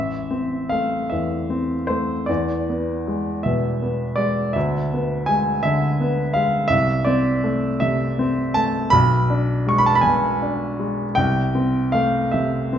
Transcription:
Already playing: A1 E5
0.31 C4
0.69 A3 F5
1.10 E2 E5
1.50 C4
1.87 A3 C5
2.26 E2 D5
2.69 B3
3.08 G#3
3.43 B2 E5
3.82 B3
4.16 G#3 D5
4.53 D2 E5
4.93 B3
5.26 G#3 G#5
5.63 D3 E5
6.00 B3
6.34 G#3 F5
6.68 C2 E5
7.05 C4 D5
7.44 A3
7.80 C3 E5
8.19 C4
8.54 A3 A5
8.90 B1 B5
9.30 D4
9.67 G#3 C#6
9.78 B5
9.86 A5
9.95 B5
10.01 B2 G#5
10.42 D4
10.79 G#3
11.15 C2 G5
11.55 C4
11.92 A3 F5
12.31 C3 E5
12.73 C4

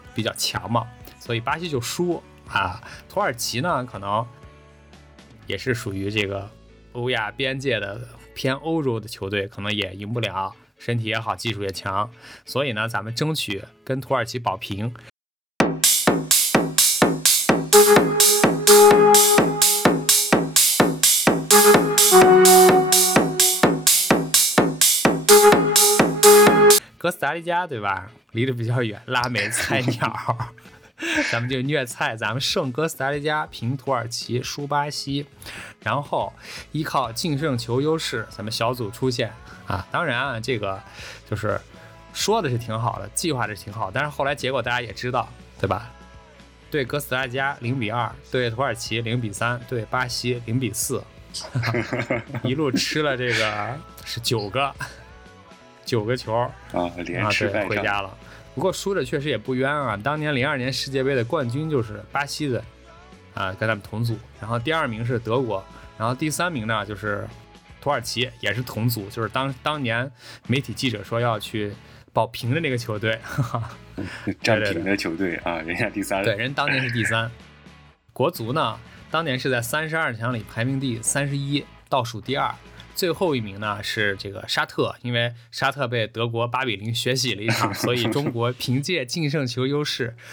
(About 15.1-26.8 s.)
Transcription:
15.60 kick
15.84 open hi-hat
16.07 kick
16.31 open hi-hat
16.55 kick
16.78 open hi-hat
17.02 kick
17.25 open hi-hat
17.49 kick
17.73 G#4, open hi-hat
17.86 G#4
17.96 kick
18.20 open hi-hat
18.44 kick
18.67 G#4, open hi-hat
18.91 kick
19.14 open hi-hat
19.38 kick
19.62 open hi-hat
19.85 kick
20.09 open hi-hat
20.33 kick
20.56 open hi-hat
20.80 kick
21.03 open hi-hat
21.27 kick
21.51 G#4, open hi-hat
21.64 G#4
21.74 kick
21.98 open hi-hat
22.11 F#4
22.22 kick
22.45 open hi-hat
22.69 kick
22.92 open hi-hat
23.16 kick
23.40 open hi-hat
23.63 kick
23.87 open hi-hat
24.11 kick
24.34 open hi-hat
24.58 kick
24.81 open hi-hat
25.05 kick
25.29 G#4, open hi-hat
25.42 G#4
25.52 kick
25.76 open hi-hat
25.99 kick
26.23 G#4, open hi-hat
26.47 kick
26.70 open hi-hat

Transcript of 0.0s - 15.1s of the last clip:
比较强嘛，所以巴西就输啊。土耳其呢，可能也是属于这个欧亚边界的。偏欧洲的球队可能也赢不了，身体也好，技术也强，所以呢，咱们争取跟土耳其保平。